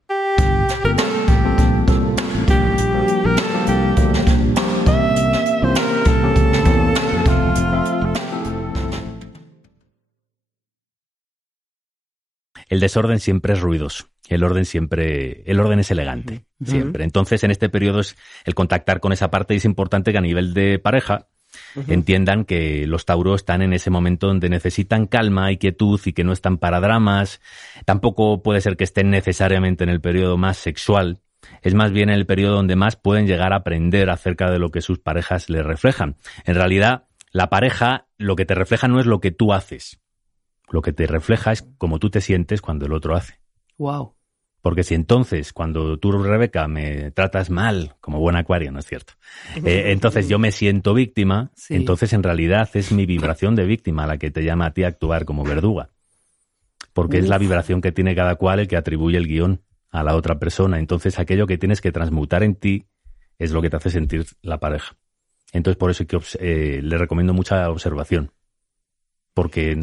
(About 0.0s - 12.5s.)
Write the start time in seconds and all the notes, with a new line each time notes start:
0.10 G4
0.38 G1, kick, closed hi-hat
0.69 snare, closed hi-hat
0.84 G1 G3 A3 C4 F4 A4 A#4
0.91 A#3
0.97 A4, snare, closed hi-hat
1.28 A1 G4, kick, closed hi-hat
1.44 G3 A#3 C4 F4 A4
1.58 A#1, kick, closed hi-hat
1.87 C2 G3 A#3 C4 F4 A4, kick, closed hi-hat
2.17 snare, closed hi-hat
2.34 A1
2.47 A#1 F3 G3 A#3 D4 G4, kick, closed hi-hat
2.64 A1
2.78 A#1, closed hi-hat
2.94 F3 G3 A#3 D4 F#4
3.01 G4
3.08 closed hi-hat
3.24 A#1 A#4
3.37 A4, snare, closed hi-hat
3.53 F3 G3 A#3 D4 G4
3.67 C2 G4, closed hi-hat
3.96 D2 F3 G3 A#3 D4 G4, kick, closed hi-hat
4.14 snare
4.27 A#1, kick, snare, closed hi-hat
4.56 F3 G3 A#3 D4 G4, snare, closed hi-hat
4.86 C2 E3 A#3 C4 C#4 G4 E5, kick, closed hi-hat
5.16 closed hi-hat
5.33 snare
5.46 closed hi-hat
5.62 C2 E3 A#3 C4 C#4 F4 C5
5.70 G4
5.75 A#4, snare, closed hi-hat
6.05 C2 A4, kick, closed hi-hat
6.22 E3 A#3 C4 C#4 G4
6.36 C#2, kick, closed hi-hat
6.53 snare
6.65 E2 E3 A#3 C4 C#4 G4, kick, closed hi-hat
6.95 snare, closed hi-hat
7.12 F2
7.25 F1 F3 A3 C4 F4 A4 E5, kick, closed hi-hat
7.42 E1
7.55 F1, closed hi-hat
7.72 F3 A3 C4 A4 E5
7.85 closed hi-hat
8.01 F1 A4
8.14 G4, snare, closed hi-hat
8.31 F3 A3 C4 E4 A4
8.41 G#4, closed hi-hat
8.45 F1 A4
8.75 G1 F3 A3 C4 E4 A4, kick, snare
8.91 snare
9.05 A1
9.21 high tom
9.35 mid tom
9.52 G4 C5
9.64 E1 A4 D5, floor tom
9.80 G4 C5, floor tom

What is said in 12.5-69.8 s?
el desorden siempre es ruidoso. El orden siempre, el orden es elegante, siempre. Entonces, en este periodo es el contactar con esa parte y es importante que a nivel de pareja, entiendan que los tauros están en ese momento donde necesitan calma y quietud y que no están para dramas. Tampoco puede ser que estén necesariamente en el periodo más sexual. Es más bien en el periodo donde más pueden llegar a aprender acerca de lo que sus parejas les reflejan. En realidad, la pareja lo que te refleja no es lo que tú haces. Lo que te refleja es cómo tú te sientes cuando el otro hace. Wow. Porque si entonces, cuando tú, Rebeca, me tratas mal, como buen acuario, ¿no es cierto? Eh, entonces yo me siento víctima, Sí. entonces en realidad es mi vibración de víctima la que te llama a ti a actuar como verduga. Porque es la vibración que tiene cada cual el que atribuye el guion a la otra persona. Entonces aquello que tienes que transmutar en ti es lo que te hace sentir la pareja. Entonces por eso es que eh, le recomiendo mucha observación. Porque...